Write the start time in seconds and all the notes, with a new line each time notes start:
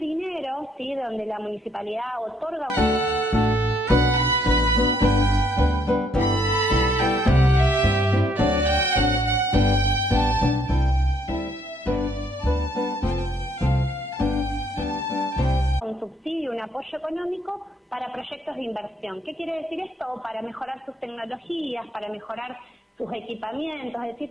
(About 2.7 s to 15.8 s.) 2.76 D2 D3 A3 D4 F#4 A4 F#5
3.33 A1 A3 D4 F#4 A4
3.88 B1 B2 F#3 B3 D4 F#4 B4 F#5
4.18 B5
4.44 A1 B3 D4 F#4 B4 B5
4.76 B3 D4 F#4 B4
4.99 G1 G2 D3 G3 B3 D4 B4 G5
5.56 D2 G3 B3 D4 B4
5.87 G3 B3 D4 B4
6.13 G1 G2 E3 G3 B3 E4 G4 A4 B5
6.70 B1 G3 B3 E4 G4
7.00 G3 B3 E4 G4 G5
7.25 C2 C3 G3 C4 E4 G4 F#5
7.56 E5
7.83 G2 G3 C4 E4 G4
8.12 G3 C4 E4 G4
8.38 D2 D3 F#3 C4 D4 F#4 A4 D5
8.70 G5
8.95 A1 F#3 C4 D4 A4 F#5
9.28 F#5
9.53 G1 G2 D3 G3 B3 D4 G4 G5
10.10 A1 G3 B3 D4 G4 A5
10.41 B1 G3 B3 D4 G4
10.69 C2 C3 G3 C4 E4 A4 G5
11.28 D2 G3 C4 E4 A4 E5
11.86 G1 G2 D3 G3 B3 D4 B4 D5
12.43 D2 G3 B3 D4 B4 A5
12.75 G3 B3 D4 B4
13.02 F1 F3 C4 F4 A4 G5
13.11 A5
13.20 G5
13.60 C2 F3 C4 F4 A4 F5
14.14 A5
14.19 G1 G2 D3 G3 B3 D4 G4 G5
14.77 D2 G3 B3 D4 G4 A5
15.10 G3 B3 D4 G4
15.36 C2 C3 G3 C4 E4 G4 G5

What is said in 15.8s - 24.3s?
un subsidio, un apoyo económico para proyectos de inversión. ¿Qué quiere decir esto? Para mejorar sus tecnologías, para mejorar sus equipamientos, es decir,